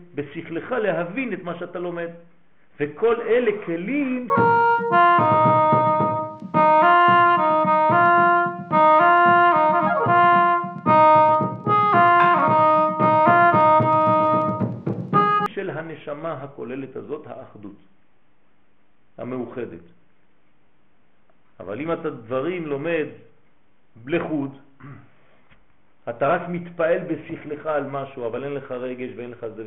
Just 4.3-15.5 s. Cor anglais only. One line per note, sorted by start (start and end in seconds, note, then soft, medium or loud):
4.35 4.77 A#4 loud
4.92 5.20 F4 medium
5.19 6.28 D#4 medium
6.55 6.84 D#4 medium
6.82 7.37 F4 medium
7.38 7.62 D#4 medium
7.66 7.94 D#4 medium
7.92 8.45 F4 medium
8.72 9.01 D#4 medium
9.00 9.54 F4 medium
9.53 9.72 D#4 medium
9.73 9.82 F4 medium
9.81 9.86 D#4 medium
9.86 9.93 F5 soft
9.86 9.88 G#5 soft
9.94 9.99 C#5 soft
9.94 9.96 D#5 soft
9.99 10.07 G#4 medium
9.99 10.02 A#4 soft
10.07 10.57 F4 medium
10.87 11.37 D#4 loud
11.67 11.95 G#4 medium
11.94 12.36 F4 medium
12.34 12.43 C#4 medium
12.34 12.40 D#4 medium
12.41 12.48 D#4 medium
12.49 12.86 D#4 medium
13.00 13.28 D#4 medium
13.26 13.51 F4 medium
13.52 13.78 D#4 medium
13.80 14.56 D#4 medium
15.14 15.39 G#4 medium
15.40 15.46 G#4 medium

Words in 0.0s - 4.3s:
בשכלך להבין את מה שאתה לומד. וכל אלה כלים